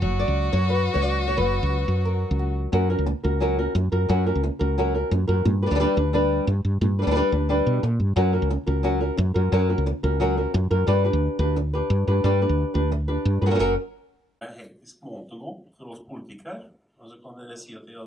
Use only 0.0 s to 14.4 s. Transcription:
0.01 fretless electric bass F#1, nylon-string guitar F#3, violin F#4
0.19 nylon-string guitar D5
0.28 fretless electric bass C#2
0.53 fretless electric bass F#2, nylon-string guitar C#5
0.70 nylon-string guitar B4
0.94 fretless electric bass C#2, nylon-string guitar C#5
1.02 nylon-string guitar D5
1.28 nylon-string guitar C#5
1.37 fretless electric bass F#1, nylon-string guitar F#3 B4
1.63 fretless electric bass C#2
1.88 fretless electric bass F#2
2.05 nylon-string guitar A#4
2.31 fretless electric bass C#2
2.39 nylon-string guitar F#4
2.72 fretless electric bass F#2, nylon-string guitar F#3 C#4 F#4 A#4
2.90 nylon-string guitar C#4 F#4 A#4
2.99 fretless electric bass C#2
3.06 muted nylon-string guitar stroke
3.24 fretless electric bass C#2, nylon-string guitar C#4 F#4 A#4
3.40 nylon-string guitar F#3 C#4 F#4 A#4
3.59 nylon-string guitar C#4 F#4 A#4
3.75 fretless electric bass F#2, muted nylon-string guitar stroke
3.92 fretless electric bass F#2, nylon-string guitar C#4 F#4 A#4
4.09 fretless electric bass F#2, nylon-string guitar F#3 C#4 F#4 A#4
4.26 nylon-string guitar C#4 F#4 A#4
4.35 fretless electric bass C#2
4.43 muted nylon-string guitar stroke
4.59 fretless electric bass C#2, nylon-string guitar C#4 F#4 A#4
4.78 nylon-string guitar F#3 C#4 F#4 A#4
4.94 nylon-string guitar C#4 F#4 A#4
5.11 fretless electric bass F#2, muted nylon-string guitar stroke
5.28 fretless electric bass F#2, nylon-string guitar C#4 F#4 A#4
5.45 fretless electric bass G2, muted nylon-string guitar stroke
5.62 nylon-string guitar G3 D4 G4 B4
5.67 nylon-string guitar G3 G4 B4
5.71 fretless electric bass D2, nylon-string guitar D4 G4 B4
5.75 nylon-string guitar G3 D4 G4 B4
5.80 nylon-string guitar G3 D4 G4 B4
5.96 fretless electric bass D2, nylon-string guitar D4 G4 B4
6.13 nylon-string guitar G3 D4 G4 B4
6.47 fretless electric bass G2, muted nylon-string guitar stroke
6.65 fretless electric bass G2
6.81 fretless electric bass G2, muted nylon-string guitar stroke
6.99 nylon-string guitar G3 D4 G4 B4
7.03 fretless electric bass D2, nylon-string guitar G3 G4 B4
7.07 nylon-string guitar D4 G4 B4
7.11 nylon-string guitar G3 D4 G4 B4
7.15 nylon-string guitar G3 D4 G4 B4
7.32 fretless electric bass D2, nylon-string guitar D4 G4
7.49 nylon-string guitar G3 D4 G4 B4
7.67 fretless electric bass B2
7.83 fretless electric bass A#2, muted nylon-string guitar stroke
8.00 fretless electric bass G2
8.16 fretless electric bass F#2, nylon-string guitar F#3 C#4 F#4 A#4
8.33 nylon-string guitar C#4 F#4 A#4
8.42 fretless electric bass C#2
8.50 muted nylon-string guitar stroke
8.67 fretless electric bass C#2, nylon-string guitar C#4 F#4 A#4
8.83 nylon-string guitar F#3 C#4 F#4 A#4
9.01 nylon-string guitar C#4 F#4 A#4
9.17 fretless electric bass F#2, muted nylon-string guitar stroke
9.34 fretless electric bass F#2, nylon-string guitar C#4 F#4 A#4
9.52 fretless electric bass F#2, nylon-string guitar F#3 C#4 F#4 A#4
9.69 nylon-string guitar C#4 F#4 A#4
9.78 fretless electric bass C#2
9.86 muted nylon-string guitar stroke
10.03 fretless electric bass C#2, nylon-string guitar C#4 F#4 A#4
10.20 nylon-string guitar F#3 C#4 F#4 A#4
10.37 nylon-string guitar C#4 F#4 A#4
10.54 fretless electric bass F#2, muted nylon-string guitar stroke
10.71 fretless electric bass F#2, nylon-string guitar C#4 F#4 A#4
10.87 fretless electric bass G2, nylon-string guitar G3 D4 G4 B4
11.05 nylon-string guitar D4 G4 B4
11.13 fretless electric bass D2
11.39 fretless electric bass D2, nylon-string guitar D4 G4 B4
11.56 muted nylon-string guitar stroke
11.73 nylon-string guitar D4 G4 B4
11.90 fretless electric bass G2
12.07 fretless electric bass G2, nylon-string guitar D4 G4 B4
12.24 fretless electric bass G2, nylon-string guitar G3 D4 G4 B4
12.42 nylon-string guitar D4 G4 B4
12.49 fretless electric bass D2
12.74 fretless electric bass D2, nylon-string guitar D4 G4 B4
12.92 muted nylon-string guitar stroke
13.08 nylon-string guitar D4 G4 B4
13.25 fretless electric bass G2
13.41 fretless electric bass G2, nylon-string guitar D4 G4 B4
13.46 nylon-string guitar F#3 C#4 F#4 A#4
13.50 nylon-string guitar F#3 C#4 F#4 A#4
13.55 nylon-string guitar F#3 C#4 F#4 A#4
13.59 fretless electric bass F#1, nylon-string guitar F#3 C#4 F#4 A#4

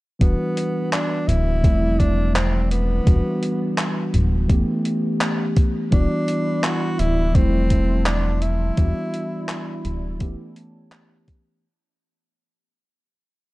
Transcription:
0.19 analog synth bass E1, tine electric piano E3 G3 B3 D4 F#4, tenor saxophone B3, kick, closed hi-hat
0.57 closed hi-hat
0.92 tenor saxophone D4, clap, closed hi-hat
1.28 analog synth bass D1, tenor saxophone E4, closed hi-hat
1.62 analog synth bass E1, tine electric piano F3 G3 A3 C4 E4, kick, closed hi-hat
2.00 tenor saxophone D4, kick, closed hi-hat
2.35 tenor saxophone C4, clap, closed hi-hat
2.71 tenor saxophone B3, closed hi-hat
3.04 analog synth bass E1, tine electric piano E3 G3 B3 D4 F#4, kick, closed hi-hat
3.43 closed hi-hat
3.78 clap, closed hi-hat
4.14 analog synth bass D1, closed hi-hat
4.48 analog synth bass E1, tine electric piano E3 A3 B3 C#4 G4, kick, closed hi-hat
4.85 closed hi-hat
5.21 clap, closed hi-hat
5.57 kick, closed hi-hat
5.91 analog synth bass E1, tine electric piano E3 G3 B3 D4 F#4, tenor saxophone D4, ambient pad E4 D5 B5, kick, closed hi-hat
6.28 closed hi-hat
6.64 tenor saxophone F#4, clap, closed hi-hat
6.99 analog synth bass D1, tenor saxophone E4, closed hi-hat
7.33 analog synth bass E1, tine electric piano F3 G3 A3 C4 E4, ambient pad F3 E5 A5 C6, tenor saxophone C4, kick, closed hi-hat
7.70 kick, closed hi-hat
8.06 tenor saxophone D4, clap, closed hi-hat
8.42 tenor saxophone E4, closed hi-hat
8.76 analog synth bass E1, tine electric piano E3 G3 B3 D4 F#4, ambient pad E4 D5 B5, kick, closed hi-hat
9.14 closed hi-hat
9.49 clap, closed hi-hat
9.85 analog synth bass D1, closed hi-hat
10.19 analog synth bass E1, tine electric piano E3 A3 B3 C#4 G4, ambient pad C#5 A5, kick, closed hi-hat
10.56 closed hi-hat
10.92 clap, closed hi-hat
11.28 kick, closed hi-hat

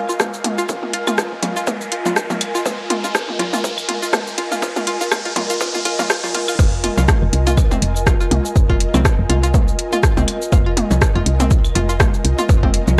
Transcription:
Already playing: fm bass F1, ambient pad F4 A#4 D#5 G#5, synth texture F5, riser
0.09 synth pluck F4, cabasa
0.20 kick, cross-stick, high tom, percussion blips, cabasa
0.34 cabasa
0.44 fm bass C2, closed hi-hat, high tom
0.58 synth pluck F4, cabasa
0.69 fm bass F1, kick, percussion blips, cabasa
0.83 high tom
0.93 synth pluck F4, closed hi-hat
1.07 fm bass C2, synth pluck F4, high tom, cabasa, claves
1.18 kick, cross-stick, percussion blips, cabasa
1.32 fm bass F1
1.43 fm bass C2, closed hi-hat, high tom, percussion blips
1.56 synth pluck F4, cabasa
1.67 kick, high tom, percussion blips, cabasa
1.81 cabasa
1.92 synth pluck F4, closed hi-hat
2.06 synth pluck F4, high tom, percussion blips, cabasa
2.16 kick, cross-stick, percussion blips, cabasa
2.30 fm bass C2, high tom, percussion blips, cabasa
2.41 closed hi-hat, claves
2.55 synth pluck F4, cabasa
2.66 fm bass F1, kick, high tom, percussion blips, cabasa
2.90 synth pluck F4, closed hi-hat, high tom
3.04 fm bass C2, synth pluck F4, cabasa
3.15 kick, cross-stick, percussion blips, cabasa
3.29 fm bass F1, high tom
3.39 fm bass C2, synth pluck F4, closed hi-hat, percussion blips
3.53 synth pluck F4, high tom, cabasa
3.64 kick, percussion blips, cabasa
3.78 cabasa, claves
3.88 fm bass F1, synth pluck F4, closed hi-hat, high tom
4.02 synth pluck F4, cabasa
4.13 kick, cross-stick, high tom, percussion blips, cabasa
4.27 cabasa
4.38 fm bass C2, synth pluck F4, closed hi-hat
4.52 synth pluck F4, high tom, cabasa
4.62 fm bass F1, synth pluck F4, kick, percussion blips, cabasa
4.76 synth pluck F4, kick, high tom, cabasa
4.87 synth pluck F4, closed hi-hat
5.01 fm bass C2, synth pluck F4, cabasa
5.11 synth pluck F4, kick, cross-stick, high tom, percussion blips, cabasa, claves
5.25 fm bass F1, synth pluck F4, closed hi-hat
5.36 fm bass C2, synth pluck F4, closed hi-hat, high tom, percussion blips
5.50 synth pluck F4, closed hi-hat, cabasa
5.61 synth pluck F4, kick, percussion blips, cabasa
5.74 synth pluck F4, high tom, cabasa
5.85 fm bass F2, synth pluck F4, closed hi-hat
5.99 synth pluck F4, high tom, percussion blips, cabasa
6.10 synth pluck F4, kick, cross-stick, percussion blips, cabasa
6.24 synth pluck F4, percussion blips, cabasa
6.34 synth pluck F4, closed hi-hat, high tom
6.48 synth pluck F4, cabasa, claves
6.59 fm bass F1, kick, crash, percussion blips, cabasa
6.84 synth pluck F4, closed hi-hat, high tom
6.97 fm bass C2, synth pluck F4, percussion blips, cabasa
7.08 kick, cross-stick, high tom, percussion blips, cabasa
7.22 fm bass F1
7.33 fm bass C2, closed hi-hat
7.47 synth pluck F4, closed hi-hat, high tom, cabasa
7.57 kick, percussion blips, cabasa, claves
7.71 synth pluck C4, high tom, cabasa
7.82 fm bass F1, closed hi-hat
7.96 cabasa
8.07 synth pluck F4, kick, cross-stick, high tom, percussion blips, cabasa
8.20 synth pluck F4, cabasa
8.31 fm bass C2, closed hi-hat, high tom
8.45 cabasa
8.56 fm bass F1, kick, percussion blips, cabasa
8.70 synth pluck F4, kick, high tom
8.80 closed hi-hat
8.94 fm bass C2, synth pluck C4, high tom, percussion blips, cabasa, claves
9.05 kick, cross-stick, percussion blips, cabasa
9.19 fm bass F1
9.29 fm bass C2, synth pluck F4, closed hi-hat, high tom
9.43 synth pluck F4, closed hi-hat, cabasa
9.54 kick, high tom, percussion blips, cabasa
9.68 cabasa
9.79 closed hi-hat
9.93 synth pluck F4, high tom, cabasa
10.03 kick, cross-stick, percussion blips, cabasa
10.17 fm bass C2, synth pluck C4, high tom, cabasa
10.28 closed hi-hat, claves
10.42 cabasa
10.52 fm bass F1, synth pluck F4, kick, high tom, percussion blips, cabasa
10.66 synth pluck F4
10.77 closed hi-hat, high tom
10.91 fm bass C2, percussion blips, cabasa
11.02 kick, cross-stick, percussion blips, cabasa
11.15 fm bass F1, synth pluck F4, high tom
11.26 fm bass C2, closed hi-hat
11.40 synth pluck C4, closed hi-hat, high tom, cabasa
11.51 kick, percussion blips, cabasa
11.65 cabasa, claves
11.75 fm bass F1, synth pluck F4, closed hi-hat, high tom
11.89 synth pluck F4, cabasa
12.00 kick, cross-stick, high tom, percussion blips, cabasa
12.14 cabasa
12.25 fm bass C2, closed hi-hat
12.38 synth pluck F4, high tom, cabasa
12.49 fm bass F1, kick, percussion blips, cabasa
12.63 synth pluck C4, kick, high tom
12.74 closed hi-hat
12.88 fm bass C2, percussion blips, cabasa

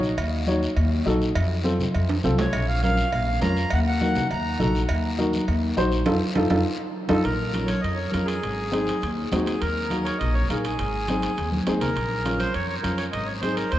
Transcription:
Already playing: upright bass A#1
0.03 short guiro
0.18 upright bass D#2, cowbell, long guiro
0.47 upright piano D#4 F#4 C#5, high conga, short guiro
0.63 short guiro
0.76 upright bass D#2, cowbell, long guiro
1.06 upright bass A#1, upright piano D#4 F#4 A4, high conga, short guiro
1.22 short guiro
1.35 upright bass F2, cowbell, long guiro
1.64 upright piano C4 F4 A4, high conga, short guiro
1.80 high conga, low conga, short guiro
1.94 upright bass F2, cowbell, long guiro
2.09 high timbale
2.23 upright bass C2, upright piano C4 F4 A4, high conga, low conga, short guiro
2.38 accordion C#5, low timbale, short guiro
2.53 upright bass A#1, cowbell, long guiro
2.68 accordion F5
2.83 upright piano C#4 F4 A#4, accordion F5, high conga, short guiro
2.97 short guiro
3.12 upright bass A#1, accordion F5, cowbell, long guiro
3.41 upright bass F2, upright piano C#4 F4 A#4, accordion A#5, high conga, low timbale, short guiro
3.57 short guiro
3.70 upright bass D#2, accordion F#5, cowbell, long guiro
3.87 accordion F#5
4.01 upright piano D#4 F#4 A#4, high conga, short guiro
4.15 high conga, low conga, short guiro
4.30 upright bass D#2, accordion A#5, cowbell, long guiro
4.59 upright bass A#1, upright piano D#4 F#4 A4, accordion A#5, high conga, low conga, short guiro
4.75 short guiro
4.89 upright bass D#2, cowbell, long guiro
5.18 upright piano D#4 F#4 A#4, high conga, short guiro
5.33 high conga, short guiro
5.48 upright bass D#2, cowbell, long guiro
5.77 upright bass A#1, upright piano D#4 F#4 C5, high conga, short guiro
5.92 short guiro
6.06 upright bass F2, upright piano D#4 F4 A4, high conga, high timbale, long guiro
6.35 upright bass F2, upright piano D#4 F4 A4, high conga, high timbale, long guiro
6.50 upright bass F2, upright piano D#4 F4 A4, high conga, high timbale, long guiro
7.09 upright bass F2, upright piano D#4 F4 A4, accordion A4, high conga, high timbale, long guiro
7.23 upright bass A#1, accordion A#4, high timbale, long guiro
7.53 upright piano C#4 F4 A#4, high conga, high timbale, short guiro
7.66 accordion C#5, high conga, high timbale, short guiro
7.81 upright bass F2, accordion D#5, high timbale, long guiro
7.95 accordion C#5
8.09 upright piano C#4, accordion A#4, high conga
8.13 upright bass F2, upright piano F4 A#4, high timbale, short guiro
8.25 accordion G#4, high timbale, short guiro
8.43 upright bass G#1, high timbale, long guiro
8.72 upright piano C4 D#4 G#4, high conga, high timbale, short guiro
8.87 high conga, high timbale, short guiro
9.02 upright bass D#2, high timbale, long guiro
9.32 upright bass D#2, upright piano C4 D#4 F#4, high conga, high timbale, low timbale, short guiro
9.46 accordion G#4, high timbale, short guiro
9.61 upright bass D#2, accordion A#4, high timbale, long guiro
9.90 upright piano A#3 D#4 F#4, high conga, high timbale, short guiro
10.04 accordion C#5, high timbale, short guiro
10.19 upright bass A#1, accordion D#5, high timbale, long guiro
10.34 accordion C#5
10.49 upright bass A#1, upright piano A#3 D#4 G#4, accordion A#4, high conga, high timbale, short guiro
10.65 accordion G#4, high timbale, short guiro
10.79 upright bass G#1, high timbale, long guiro
11.08 upright piano C4 D#4 G#4, high conga, high timbale, short guiro
11.22 high timbale, short guiro
11.37 upright bass D#2, high timbale, long guiro
11.52 high conga
11.66 upright bass D#2, upright piano C4 D#4 G#4, high timbale, low timbale, short guiro
11.81 accordion A#4, low conga, high timbale, short guiro
11.96 upright bass A#1, high timbale, long guiro
12.25 upright piano C#4 F4 A#4, high conga, high timbale, short guiro
12.39 accordion C5, high conga, high timbale, short guiro
12.54 upright bass F2, accordion C#5, high timbale, long guiro
12.68 accordion C#5
12.82 upright bass F2, upright piano C#4 F4 A#4, accordion A#4, high conga, high timbale, short guiro
12.98 accordion C#5, high timbale, short guiro
13.12 upright bass G#1, accordion D#5, high timbale, long guiro
13.26 accordion C#5
13.41 upright piano C4 D#4 G#4, accordion C5, high conga, high timbale, short guiro
13.56 accordion A#4, high timbale, short guiro
13.71 upright bass D#2, accordion C5, high timbale, long guiro

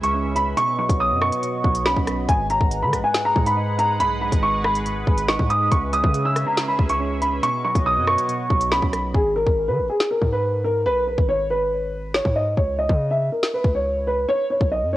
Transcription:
Already playing: 808-style bass C#2, synth keys C#3 G#3, analog synth pad C#4 G#4 B4 E5
0.04 upright piano C#6, closed hi-hat
0.14 synth keys C#4
0.36 upright piano B5, closed hi-hat
0.57 synth keys B2, analog synth pad B3 F#4 C#5 D#5, upright piano C#6, closed hi-hat
0.79 synth keys F#3, upright piano C#6
0.89 808-style bass B1, kick, closed hi-hat
1.00 synth keys B2, upright piano D#6
1.11 808-style bass F#2
1.21 synth keys B2, upright piano C#6, cross-stick
1.32 closed hi-hat
1.43 synth keys B2, closed hi-hat
1.64 808-style bass B1, synth keys F#3, kick
1.75 closed hi-hat
1.85 synth keys C#4, upright piano B5, snare
1.97 808-style bass B1, kick
2.07 cross-stick, closed hi-hat
2.28 808-style bass G#1, synth keys G#2, analog synth pad G#3 G#4 B4 F#5, upright piano G#5, kick, closed hi-hat
2.50 synth keys G#3, upright piano A#5, closed hi-hat
2.61 808-style bass G#1, kick
2.71 synth keys G#2, closed hi-hat
2.82 808-style bass D#3, upright piano B5
2.93 808-style bass G#1, synth keys G#2, cross-stick, closed hi-hat
3.04 upright piano G#5
3.14 synth keys G#2, snare, closed hi-hat
3.25 upright piano A#5
3.36 808-style bass G#2, synth keys G#3, kick
3.46 upright piano B5, closed hi-hat
3.57 synth keys D#4
3.79 upright piano A#5, closed hi-hat
4.00 808-style bass B1, synth keys G#2, upright piano B5, closed hi-hat
4.22 synth keys G#3, upright piano B5
4.32 808-style bass G#1, kick, closed hi-hat
4.43 synth keys G#2, upright piano C#6
4.64 synth keys G#2, upright piano B5, cross-stick
4.75 closed hi-hat
4.86 synth keys G#2, closed hi-hat
5.07 808-style bass G#1, synth keys G#3, kick
5.18 closed hi-hat
5.29 synth keys D#4, upright piano C#6, snare
5.39 808-style bass G#2, kick
5.50 upright piano D#6, closed hi-hat
5.71 808-style bass C#2, synth keys C#3, analog synth pad C#4 G#4 E5, upright piano C#6, kick, closed hi-hat
5.93 synth keys G#3, upright piano D#6, closed hi-hat
6.04 808-style bass C#3, kick
6.14 synth keys C#3, closed hi-hat
6.25 upright piano E6
6.36 synth keys C#3, cross-stick, closed hi-hat
6.47 upright piano A#5
6.57 synth keys C#3, snare, closed hi-hat
6.68 upright piano B5
6.78 808-style bass C#2, synth keys G#3, kick
6.89 upright piano C#6, closed hi-hat
7.00 synth keys C#4
7.22 upright piano B5, closed hi-hat
7.43 synth keys B2, analog synth pad B3 F#4 C#5 D#5, upright piano C#6, closed hi-hat
7.64 synth keys F#3, upright piano C#6
7.75 808-style bass B1, kick, closed hi-hat
7.85 synth keys B2, upright piano D#6
7.97 808-style bass F#2
8.07 synth keys B2, upright piano C#6, cross-stick
8.18 closed hi-hat
8.28 synth keys B2, closed hi-hat
8.50 808-style bass B1, synth keys F#3, kick
8.61 closed hi-hat
8.71 synth keys C#4, upright piano B5, snare
8.82 808-style bass B1, kick
8.93 cross-stick, closed hi-hat
9.14 808-style bass G#1, upright piano G#4, kick
9.36 upright piano A#4
9.47 808-style bass G#1, kick
9.68 808-style bass D#3, upright piano B4
9.79 808-style bass G#1
9.89 upright piano G#4
10.00 snare
10.11 upright piano A#4
10.22 808-style bass G#2, kick
10.32 upright piano B4
10.64 upright piano A#4
10.86 808-style bass B1, upright piano B4
11.07 upright piano B4
11.18 808-style bass G#1, kick
11.29 upright piano C#5
11.50 upright piano B4
12.14 upright piano C#5, snare
12.25 808-style bass G#2, kick
12.36 upright piano D#5
12.57 808-style bass C#2, upright piano C#5, kick
12.79 upright piano D#5
12.89 808-style bass C#3, kick
13.11 upright piano E5
13.32 upright piano A#4
13.43 snare
13.54 upright piano B4
13.64 808-style bass C#2, kick
13.75 upright piano C#5
14.07 upright piano B4
14.29 upright piano C#5
14.50 upright piano C#5
14.61 808-style bass B1, kick
14.72 upright piano D#5
14.82 808-style bass F#2
14.93 upright piano C#5

